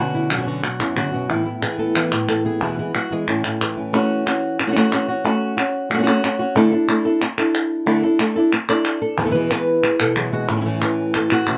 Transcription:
Already playing: B2 D3 B3 F#4
0.00 C#4 F#4
0.14 E4
0.30 D3 F#3 B3 C#4 D4 F#4, clap
0.34 D3 C#4 F#4
0.38 D3 B3 C#4 F#4
0.43 B3 C#4 F#4
0.47 B2 D3 B3 C#4 F#4
0.63 F#4, muted nylon-string guitar stroke, clap
0.80 F#2 B3 C#4 E4 F#4, clap
0.96 C#3 D3 B3 C#4 F#4, clap
1.12 B2 B3 C#4 F#4
1.29 A2 E3 A3 B3 E4
1.45 A3 B3 E4
1.62 E3 G#4, muted nylon-string guitar stroke, clap
1.79 A3 B3 E4 A4
1.95 A2 E3 A3 B3 E4 B4, clap
2.12 A2 A3 B3 E4, clap
2.28 A4, muted nylon-string guitar stroke, clap
2.45 A3 B3 E4 G#4
2.61 E2 B2 E3 G#3 B3 E4 F#4
2.78 E3 G#3 B3 E4
2.95 F#3 F#4, muted nylon-string guitar stroke, clap
3.11 E3 G#3 B3 E4 G#4
3.28 A2 E3 A3 C#4 E4 A4, clap
3.44 A3 E4, clap
3.61 E3, muted nylon-string guitar stroke, clap
3.77 A3 C#4 E4
3.93 A3 C#4 F#4
4.26 C#4 F#4, clap
4.59 muted nylon-string guitar stroke, clap
4.67 A3 C#4 F#4
4.71 A3 C#4 F#4
4.76 A3 C#4 F#4, clap
4.92 A3 C#4 F#4, clap
5.08 C#4 F#4
5.24 A3 C#4 F#4
5.57 C#4 F#4, clap
5.90 A3 C#4, muted nylon-string guitar stroke, clap
5.94 A3 C#4 F#4
5.99 A3 C#4 F#4
6.03 A3 F#4, clap
6.07 C#4 F#4
6.23 A3 C#4 F#4, clap
6.39 C#4 F#4
6.55 D3 A3 D4 E4 A4
6.72 D4 E4 A4
6.88 A3 D4 E4 A4, clap
7.05 D4 E4 A4
7.21 muted nylon-string guitar stroke, clap
7.38 D4 E4 A4, clap
7.55 clap
7.86 D3 A3 D4 E4 A4
8.03 D4 E4 A4
8.19 A3 D4 E4 A4, clap
8.36 D4 E4 A4
8.53 muted nylon-string guitar stroke, clap
8.69 D4 E4 A4 D5, clap
8.85 clap
9.02 A4
9.18 E2 B2 E3 G#3 B3 E4 B4
9.22 B2 B3 E4 A4
9.26 B2 E3 G#3 B3 E4
9.30 E3 G#3 B3 E4 B4
9.34 E2 B2 E3 G#3 B3 E4
9.51 E3 G#3 B3 E4 B4, clap
9.83 G#4, muted nylon-string guitar stroke, clap
10.00 B2 A4, clap
10.16 E3 F#3 G#3 B3 E4 G#4, clap
10.32 E3 G#3 B3 E4 F#4
10.49 A2 E3 A3 C#4 E4
10.53 E3 C#4 E4
10.57 A3 C#4 E4
10.61 E3 A3 C#4 E4
10.65 A2 E3 A3 C#4 E4
10.81 E3 A3 C#4 E4, clap
11.14 A4, muted nylon-string guitar stroke, clap
11.30 E3 F#4, clap
11.47 B2 E3 A3 C#4 E4, clap

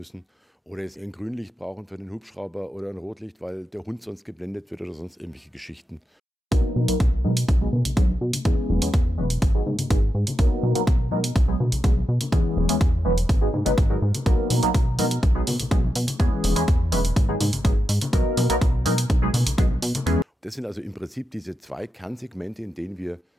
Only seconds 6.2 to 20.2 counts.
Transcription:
6.51 B1 F#3 A#3 B3 D#4 A#4, kick, closed hi-hat
6.76 B2, high conga
6.88 B1 F#3 A#3 B3 D#4 A#4, closed hi-hat, shaker
7.00 B1, kick, closed hi-hat
7.24 B2 F#3 G#3 B3 D#4 A#4, high conga
7.37 closed hi-hat, shaker
7.49 B1, kick, closed hi-hat
7.61 F#3 G#3 B3 D#4 G#4
7.73 B2, low conga
7.85 B1, closed hi-hat, low conga, shaker
7.96 B1 F#3 G#3 B3 D#4 G#4, kick, closed hi-hat
8.09 high conga, shaker
8.21 B2
8.33 closed hi-hat, low conga, shaker
8.45 E2 E3 G#3 B3 C#4 G#4, kick, closed hi-hat
8.70 E1, high conga
8.82 E2 E3 G#3 B3 C#4 G#4, closed hi-hat, shaker
8.94 E2, kick, closed hi-hat
9.06 shaker
9.17 E1 E3 G#3 B3 C#4 B4, high conga
9.30 closed hi-hat
9.42 G#1, kick, closed hi-hat
9.54 F#3 G#3 B3 D#4 G#4
9.66 G#2, low conga
9.79 G#1, closed hi-hat, low conga, shaker
9.90 G#1 F#3 G#3 B3 D#4 G#4, kick, closed hi-hat
10.15 G#2
10.27 closed hi-hat, low conga, shaker
10.39 B1 F#3 A#3 B3 D#4 A#4, kick, closed hi-hat
10.52 shaker
10.63 B2, high conga
10.75 B1 F#3 A#3 B3 D#4 A#4, closed hi-hat
10.87 B1, kick, closed hi-hat
11.11 B2 F#3 G#3 B3 D#4 A#4, high conga
11.24 closed hi-hat
11.36 B1, kick, closed hi-hat
11.48 F#3 G#3 B3 D#4 G#4
11.60 B2, low conga
11.72 B1, closed hi-hat, low conga, shaker
11.84 B1 F#3 G#3 B3 D#4 G#4, kick, closed hi-hat
11.97 high conga, shaker
12.08 B2
12.21 closed hi-hat, low conga, shaker
12.32 E2 E3 G#3 B3 C#4 G#4, kick, closed hi-hat
12.57 E1, high conga
12.69 E3 G#3 B3 C#4 G#4, closed hi-hat, shaker
12.81 E2, kick, closed hi-hat
13.05 E1 E3 G#3 B3 C#4 B4, high conga
13.17 closed hi-hat, shaker
13.29 G#1, kick, closed hi-hat, shaker
13.41 F#3 G#3 B3 D#4 G#4
13.54 G#2, low conga
13.65 G#1 F#3 G#3 B3 D#4 B4, closed hi-hat, low conga, shaker
13.78 G#1, kick, closed hi-hat
13.90 F#3 G#3 B3 D#4 A#4
14.02 G#2
14.15 closed hi-hat, low conga, shaker
14.26 B1 F#3 A#3 B3 D#4 A#4, kick, closed hi-hat
14.40 shaker
14.50 B2, open hi-hat, high conga
14.63 B1 F#3 A#3 B3 D#4 A#4, closed hi-hat, shaker
14.74 B1, kick, closed hi-hat
14.98 B2 F#3 G#3 B3 D#4 A#4, open hi-hat, high conga
15.11 closed hi-hat, shaker
15.23 B1, kick, closed hi-hat
15.35 F#3 G#3 B3 D#4 G#4
15.47 B2, open hi-hat, low conga
15.60 B1, closed hi-hat, low conga, shaker
15.71 B1 F#3 G#3 B3 D#4 G#4, kick, closed hi-hat
15.84 high conga, shaker
15.95 B2, open hi-hat
16.07 closed hi-hat, low conga, shaker
16.19 E2 E3 G#3 B3 C#4 G#4, kick, closed hi-hat
16.44 E1, open hi-hat, high conga
16.56 E2 E3 G#3 B3 C#4 G#4, closed hi-hat
16.68 E2, kick, closed hi-hat
16.92 E1 E3 G#3 B3 C#4 B4, open hi-hat, high conga
17.05 closed hi-hat, shaker
17.16 G#1, kick, closed hi-hat
17.28 F#3 G#3 B3 D#4 G#4
17.40 G#2, open hi-hat, low conga
17.53 G#1, closed hi-hat, low conga, shaker
17.64 G#1 F#3 G#3 B3 D#4 G#4, kick, closed hi-hat
17.77 shaker
17.89 G#2, open hi-hat
18.01 closed hi-hat, low conga, shaker
18.13 B1 F#3 A#3 B3 D#4 A#4, kick, closed hi-hat
18.26 shaker
18.37 B2, open hi-hat, high conga
18.49 B1 F#3 A#3 B3 D#4 A#4, closed hi-hat, shaker
18.61 B1, kick, closed hi-hat, shaker
18.85 B2 F#3 G#3 B3 D#4 A#4, open hi-hat, high conga
18.98 closed hi-hat, shaker
19.10 B1, kick, closed hi-hat
19.22 F#3 G#3 B3 D#4 G#4
19.33 B2, open hi-hat, low conga
19.46 B1, closed hi-hat, low conga, shaker
19.58 B1 F#3 G#3 B3 D#4 G#4, kick, closed hi-hat
19.71 high conga, shaker
19.82 B2, open hi-hat
19.94 closed hi-hat, low conga, shaker
20.06 E2 E3 G#3 B3 C#4 G#4, closed hi-hat

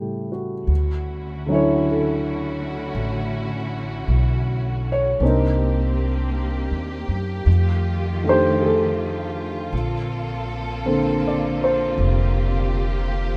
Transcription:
Already playing: A2 C#3 G3 A3 E4 G4 A4 C#5
0.32 F#4
0.66 D2 D3 A3 C#4 E4 F#4
1.46 D3 F#3 C#4
1.52 E4 C#5
1.91 A4
2.95 A1
4.08 B1
4.92 C#5
5.20 C2 A#3 C4 D4 D#4 G4
5.29 A#4
6.71 D#2
7.09 F#2
7.45 F2 D#3 A3 F4
8.24 D#3 A3 D4
8.29 G4 C5
8.61 G#4
8.66 A4
9.71 A#1 D3 A#3 C4 A4
10.86 D3 A#3 C4 A4
11.28 D5
11.64 C5
11.97 F1 G4

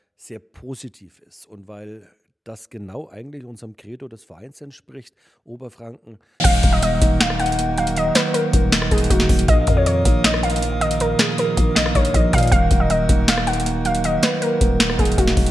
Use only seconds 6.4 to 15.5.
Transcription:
6.44 D#1 D#3 A#3 F#4 F5, kick, closed hi-hat, crash
6.63 D#1 F#3, kick, closed hi-hat
6.73 D#5
6.82 A#3 D#5, closed hi-hat
7.02 D#1 D#4, kick, closed hi-hat
7.20 D#5 F5, snare, closed hi-hat
7.30 cross-stick
7.40 D#4 F#5, closed hi-hat
7.46 closed hi-hat
7.52 closed hi-hat
7.58 A#3, closed hi-hat
7.77 F#3 F5, closed hi-hat
7.87 closed hi-hat
7.96 D#3 D#5, closed hi-hat
8.15 F#3 B4, snare, closed hi-hat
8.34 A#3 A#4, closed hi-hat
8.53 D#1 D#4, kick, closed hi-hat
8.72 D#5, snare, closed hi-hat
8.82 cross-stick
8.91 D#1 D#4 G#4, kick, closed hi-hat
8.98 closed hi-hat
9.04 closed hi-hat
9.10 D#1 A#3 F#4, kick, closed hi-hat
9.20 snare
9.29 D#1 F#3, kick, closed hi-hat, open hi-hat
9.39 closed hi-hat
9.48 A#1 A#2 A#3 F4 D#5, kick, closed hi-hat
9.67 F2 D#3, kick, closed hi-hat
9.77 C#5
9.86 F3 C#5, closed hi-hat
10.05 A#1 A#3, kick, closed hi-hat
10.24 D#5, snare, closed hi-hat
10.34 cross-stick
10.43 A#3 F5, closed hi-hat
10.50 closed hi-hat
10.56 closed hi-hat
10.62 F3, closed hi-hat
10.81 D#3 D#5, closed hi-hat
10.91 closed hi-hat
11.00 A#2 A#4, closed hi-hat
11.19 D#3 G#4, snare, closed hi-hat
11.38 F3 A#4, closed hi-hat
11.57 A#1 A#3, kick, closed hi-hat
11.75 D#4 D#5, snare, closed hi-hat
11.86 cross-stick
11.95 A#1 A#3 C#5, kick, closed hi-hat
12.05 closed hi-hat
12.14 A#1 F3 D#5, kick, closed hi-hat
12.33 A#2 D#3 F5, kick, closed hi-hat
12.38 closed hi-hat
12.43 closed hi-hat
12.47 closed hi-hat
12.52 D#1 D#3 F#4 F5, kick, closed hi-hat
12.71 D#1 F#3, kick, closed hi-hat
12.80 D#5
12.90 A#3 D#5, closed hi-hat
13.09 D#1 D#4, kick, closed hi-hat
13.28 D#5 F5, snare, closed hi-hat
13.38 cross-stick
13.47 D#4 F#5, closed hi-hat
13.53 closed hi-hat
13.60 closed hi-hat
13.66 A#3, closed hi-hat
13.85 F#3 F5, closed hi-hat
13.95 closed hi-hat
14.04 D#3 D#5, closed hi-hat
14.23 F#3 B4, snare, closed hi-hat
14.42 A#3 A#4, closed hi-hat
14.61 D#1 D#4, kick, closed hi-hat
14.80 D#5, snare, closed hi-hat
14.90 cross-stick
14.99 D#1 D#4 G#4, kick, closed hi-hat
15.05 closed hi-hat
15.12 closed hi-hat
15.18 D#1 A#3 F#4, kick, closed hi-hat
15.27 snare
15.37 D#1 F#3, kick, closed hi-hat, open hi-hat
15.46 closed hi-hat

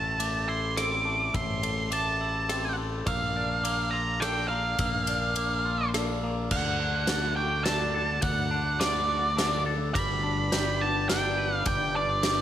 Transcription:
Already playing: A1 A2 A3 A5 E6
0.19 A3 D6, ride
0.48 E4 C6 E6
0.77 C4 D6 E6, cross-stick, ride
1.05 A3
1.34 A1 A2 C6 E6, kick, ride
1.63 A3, ride
1.91 A3 A5 D6, ride
2.21 E4 E6
2.49 C4 E6, cross-stick, ride
2.78 A3
3.06 A#1 A#3 F5 E6, kick, ride
3.36 D4
3.64 A#3 D6, ride
3.91 F4 A#5 E6
4.20 D4 G5 E6, cross-stick, ride
4.48 A#3 F5
4.79 A#1 A#3 E6, kick, ride
5.07 D4, ride
5.36 A#3 D6, ride
5.65 F4 E6
5.94 D4 E6, cross-stick, ride
6.23 A#3
6.51 D2 D3 A3 F#4 F#5 F#6, kick, crash
6.80 D4
7.07 D3 A6, snare, ride
7.36 F#4 G5 D6
7.64 D4 A5 E6, snare, ride
7.94 A4
8.22 D2 D3 F#5 F#6, kick, ride
8.51 D4
8.80 D3 D5 A6, snare, ride
9.09 F#4 D6
9.37 D4 E6, snare, ride
9.66 A4
9.94 G1 G3 D4 B4 B5 D6, kick, ride
10.23 D4
10.52 G3 G6, snare, ride
10.80 B3 A5 D6
11.08 D4 G5 E6, snare, ride
11.38 B4
11.55 F5
11.66 G1 G3 G5 D6, kick, ride
11.95 D4 D5
12.22 G3 G6, snare, ride

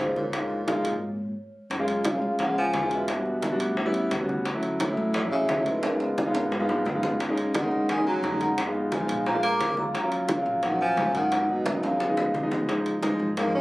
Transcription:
Already playing: G#2 C5
0.00 C#2 G#3 A#3 D#4 F4
0.16 A#2 C#5, high conga
0.33 G#3 A#3 D#4 F4, high bongo, high conga, high timbale
0.50 high bongo, high conga
0.67 G#3 A#3 D#4 F4, high bongo, high conga, high timbale
0.84 G#1, high conga, high timbale
1.70 F#1, high bongo, high conga, high timbale
1.79 G#3 A#3 C#4 F4
1.88 high conga, high timbale
2.05 C#3 F5, high bongo, high conga, high timbale
2.14 G#3 A#3 C#4 F4
2.22 C#2, high conga
2.39 C#3 F#5, high bongo, high conga, low conga, high timbale
2.48 G#3 A#3 C#4 F4
2.57 F3 G#5, high conga
2.73 E2, high bongo, low bongo, high conga, high timbale, low timbale
2.83 G#3 A#3 C#4 F4
2.91 B2 E5, high timbale
3.08 high bongo, high conga, high timbale
3.16 G3 B3 D4 F#4
3.26 high conga
3.42 high bongo, high conga, high timbale
3.51 G3 B3 D4 F#4
3.60 A1, high bongo, high conga, high timbale
3.77 high bongo, high conga
3.85 G3 B3 C#4 E4
3.94 high bongo, high conga, high timbale
4.11 D2, high bongo, low bongo, high conga, high timbale
4.20 G3 B3 C#4 F#4
4.28 high bongo, high conga
4.45 high bongo, high timbale
4.54 F#3 A3 C#4 E4
4.63 high conga, high timbale
4.80 A2 C#5, high bongo, high conga, high timbale
4.89 F#3 A3 C#4 E4
4.97 A1, high conga
5.14 A2 D5, high bongo, high conga, low conga, high timbale
5.23 F#3 A3 C#4 E4
5.31 C#3 E5, high conga
5.48 C#2, high bongo, low bongo, high conga, high timbale
5.57 F#3 A3 C#4 E4
5.65 G#2 B4, high conga, high timbale
5.83 high bongo, high conga, high timbale
5.91 G#3 B3 D#4 F4
6.00 high conga, high timbale
6.18 high bongo, high conga
6.26 G#3 B3 D#4 F4
6.34 G#1, high bongo, high timbale
6.52 high bongo, high conga, low timbale
6.60 G#3 B3 D#4 F4
6.69 high bongo, high conga, low timbale
6.85 F#1, low bongo, high conga, low timbale
6.95 G#3 B3 D#4 F4
7.03 low bongo, high conga, low timbale
7.20 high bongo, high timbale
7.29 G#3 A#3 C#4 D#4
7.38 high conga, high timbale
7.55 D#3 F#5, high bongo, high conga, high timbale
7.63 G#3 A#3 C#4 D#4
7.71 C#2, high conga
7.89 D#3 G#5, high bongo, high conga, low conga, high timbale
7.98 G#3 A#3 C#4 D#4
8.06 F#3 A#5, high conga
8.23 F2, high bongo, low bongo, high conga, high timbale
8.31 G#3 A#3 C#4 D#4
8.40 D#3 F#5, high conga, high timbale
8.58 high bongo, high timbale
8.66 G#3 B3 D#4 F4
8.75 high conga
8.92 F3 G#5, high bongo, high conga, high timbale
9.00 G#3 B3 D#4 F4
9.08 A#1, high bongo, high timbale
9.26 F3 A#5, high bongo, high conga
9.34 G#3 A#3 D4 F4
9.43 A#3 D6, high bongo, high conga, high timbale
9.60 D#2, high bongo, low bongo, high conga, high timbale
9.69 G#3 A#3 D4 F4
9.77 F#3 A#5, high bongo, high conga
9.94 high bongo, high conga, high timbale
10.03 F#3 A#3 C#4 F4
10.12 high conga, high timbale
10.29 C#3 F5, high bongo, high conga, high timbale
10.37 F#3 A#3 C#4 F4
10.46 A#1, high conga
10.63 D#3 F#5, high bongo, high conga, low conga, high timbale
10.71 F#3 A#3 C#4 F4
10.80 F3 G#5, high conga
10.97 G#1, high bongo, low bongo, high conga, high timbale
11.05 F#3 A#3 C#4 F4
11.14 D#3 F#5, high conga, high timbale
11.32 high bongo, high timbale
11.40 F#3 A#3 B3 D#4
11.49 B2 D#5, high conga
11.66 high bongo, high conga, high timbale
11.74 F#3 A#3 B3 D#4
11.83 C#2 C#3 F5, high bongo, high conga, high timbale
12.00 low bongo, high conga, low timbale
12.08 F3 G#3 B3 D#4
12.17 low bongo, high conga, low timbale
12.34 C#2, low bongo, high conga
12.43 F3 G#3 B3 D#4
12.51 low bongo, high conga, low timbale
12.68 F3 G#3 A#3 D#4, high bongo, high timbale
12.86 high conga, high timbale
13.02 F3 G#3 A#3 D#4, high bongo, high conga, high timbale
13.19 G#1, high conga
13.37 F3 G#3 A#3 D#4, high bongo, high conga, low conga, high timbale
13.54 C#4, high conga

